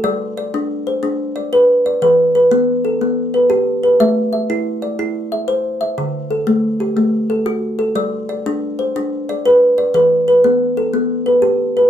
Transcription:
\new Staff \with { instrumentName = "Kalimba" } { \time 12/8 \key g \major \tempo 4. = 121 << { <a' d''>4 d''4. c''4. d''4. d''8 | b'4 b'4. a'4. b'4. b'8 | e''4 e''4. d''4. e''4. e''8~ | e''8 r8 a'4. g'4. a'4. a'8 |
d''4 d''4. c''4. d''4. d''8 | b'4 b'4. a'4. b'4. b'8 | } \\ { g4 r8 d'4 r8 d'4 r8 b'4 r8 | e4 r8 b4 r8 b4 r8 g'4 r8 | a4 r8 e'4 r8 e'4 r8 c''4 r8 | d4 r8 a4 r8 a4 r8 fis'4 r8 |
g4 r8 d'4 r8 d'4 r8 b'4 r8 | e4 r8 b4 r8 b4 r8 g'4 r8 | } >> }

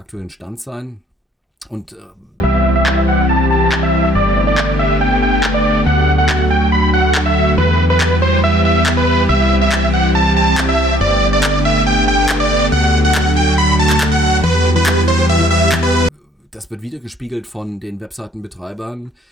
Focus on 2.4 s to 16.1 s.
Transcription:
<<
  \new Staff \with { instrumentName = "Supersaw synth" } { \time 4/4 \key e \minor \tempo 4 = 140 e''8 r16 e''8 r16 fis''8 a''8 a''8 r16 e''8 r16 | d''8 r16 d''8 r16 e''8 g''8 g''8 r16 d''8 r16 | fis''8 r16 fis''8 r16 g''8 b''8 fis''8 r16 e''8 r16 | b'8 r16 b'8 r16 c''8 e''8 e''8 r16 b'8 r16 |
e''8 r16 e''8 r16 fis''8 a''8 a''8 r16 e''8 r16 | d''8 r16 d''8 r16 e''8 g''8 g''8 r16 d''8 r16 | fis''8 r16 fis''8 r16 g''8 b''8 a''8 r16 fis''8 r16 | b'8 r16 b'8 r16 c''8 e''8 e''8 r16 b'8 r16 | }
  \new Staff \with { instrumentName = "Synth pluck" } { \time 4/4 \key e \minor r1 | r1 | r1 | r1 |
r1 | r1 | r1 | e16 g'16 g'16 e16 g'16 g'16 e16 g'16 g'16 e16 g'16 g'16 e16 g'16 g'16 e16 | }
  \new Staff \with { instrumentName = "Analog synth pad" } { \time 4/4 \key e \minor <e g c' g'>8 <e g c' g'>16 <e g c' g'>8 <e g c' g'>16 <e g c' g'>8 <e g c' g'>16 <e g c' g'>16 <e g c' g'>8 <e g c' g'>8 <e g c' g'>8 | <d a b g'>8 <d a b g'>16 <d a b g'>8 <d a b g'>16 <d a b g'>8 <d a b g'>16 <d a b g'>16 <d a b g'>8 <d a b g'>8 <d a b g'>8 | <d fis a fis'>8 <d fis a fis'>16 <d fis a fis'>8 <d fis a fis'>16 <d fis a fis'>8 <d fis a fis'>16 <d fis a fis'>16 <d fis a fis'>8 <d fis a fis'>8 <d fis a fis'>8 | <e g b g'>8 <e g b g'>16 <e g b g'>8 <e g b g'>16 <e g b g'>8 <e g b g'>16 <e g b g'>16 <e g b g'>8 <e g b g'>8 <e g b g'>8 |
<e g c' g'>8 <e g c' g'>16 <e g c' g'>8 <e g c' g'>16 <e g c' g'>8 <e g c' g'>16 <e g c' g'>16 <e g c' g'>8 <e g c' g'>8 <e g c' g'>8 | <d a b g'>8 <d a b g'>16 <d a b g'>8 <d a b g'>16 <d a b g'>8 <d a b g'>16 <d a b g'>16 <d a b g'>8 <d a b g'>8 <d a b g'>8 | <d fis a fis'>8 <d fis a fis'>16 <d fis a fis'>8 <d fis a fis'>16 <d fis a fis'>8 <d fis a fis'>16 <d fis a fis'>16 <d fis a fis'>8 <d fis a fis'>8 <d fis a fis'>8 | <e g b g'>8 <e g b g'>16 <e g b g'>8 <e g b g'>16 <e g b g'>8 <e g b g'>16 <e g b g'>16 <e g b g'>8 <e g b g'>8 <e g b g'>8 | }
  \new Staff \with { instrumentName = "FM bass" } { \clef bass \time 4/4 \key e \minor c,1 | g,,1 | d,1 | e,1 |
c,1 | g,,1 | d,1 | e,1 | }
  \new DrumStaff \with { instrumentName = "Drums" } \drummode { \time 4/4 r4 hc4 r4 hc4 | r4 hc4 r4 hc4 | r4 hc4 r4 hc4 | r4 hc4 r4 hc4 |
r4 hc4 r4 hc4 | r4 hc4 r4 hc4 | r4 hc4 r8. hc16 hc4 | r4 hc4 r4 hc4 | }
>>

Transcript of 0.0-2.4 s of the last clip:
aktuellen Stand sein. Und äh,